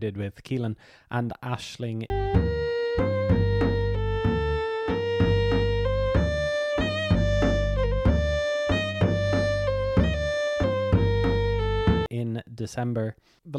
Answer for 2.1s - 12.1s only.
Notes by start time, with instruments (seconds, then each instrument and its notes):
Already playing: upright bass G1, violin G4
2.33 upright bass D2, violin A#4, frame drum
2.97 upright bass G2, violin C5, frame drum
3.29 upright bass G1, violin A#4, frame drum
3.61 frame drum
3.94 violin A4
4.24 upright bass D2, frame drum
4.88 upright bass G2, violin A#4, frame drum
5.20 upright bass G1, frame drum
5.52 frame drum
5.85 violin C5
6.15 upright bass D2, violin D5, frame drum
6.78 upright bass G2, violin D#5, frame drum
7.10 upright bass G1, violin D5, frame drum
7.42 frame drum
7.78 violin C5
7.83 violin A#4
7.91 violin C5
8.05 upright bass D2, violin D5, frame drum
8.69 upright bass G2, violin D#5, frame drum
8.94 violin D#5
9.01 upright bass G1, violin D5, frame drum
9.33 frame drum
9.67 violin C5
9.97 upright bass D2, violin D5, frame drum
10.03 violin D#5
10.14 violin D5
10.60 upright bass G2, violin C5, frame drum
10.92 upright bass G1, violin A#4, frame drum
11.24 frame drum
11.59 violin A4
11.87 upright bass D2, frame drum